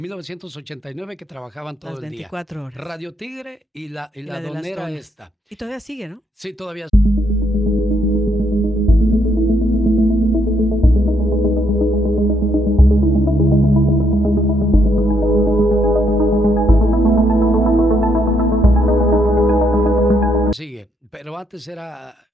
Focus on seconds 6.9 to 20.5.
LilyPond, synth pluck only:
\new Staff \with { instrumentName = "Synth pluck" } { \time 4/4 \key gis \phrygian \tempo 4 = 123 gis16 gis16 dis'16 gis16 dis'16 gis16 gis16 gis16 dis'16 gis16 dis'16 gis16 gis16 gis16 dis'16 gis16 | e'16 a16 a16 a16 e'16 a16 e'16 a16 a16 a16 e'16 a16 e'16 a16 a16 a16 | dis'16 gis16 dis'16 gis16 gis16 gis16 dis'16 gis16 dis'16 gis16 gis16 gis16 dis'16 gis16 dis'16 gis16 | gis16 gis16 e'16 gis16 e'16 gis16 gis16 gis16 e'16 gis16 e'16 gis16 gis16 gis16 e'16 gis16 |
dis'16 gis16 gis16 gis''16 dis'16 gis16 dis'16 gis16 gis16 gis''16 dis'16 gis16 dis'16 gis16 gis16 gis''16 | e'16 a16 e'16 a16 a16 a''16 e'16 a16 e'16 a16 a16 a''16 e'16 a16 e'16 a16 | gis16 gis''16 dis'16 gis16 dis'16 gis16 gis16 gis''16 dis'16 gis16 dis'16 gis16 gis16 gis''16 dis'16 gis16 | }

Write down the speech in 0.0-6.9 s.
1989 que trabajaban todo el día. horas. Radio Tigre y la, y la, donera esta. Y todavía sigue, ¿no? Sí, todavía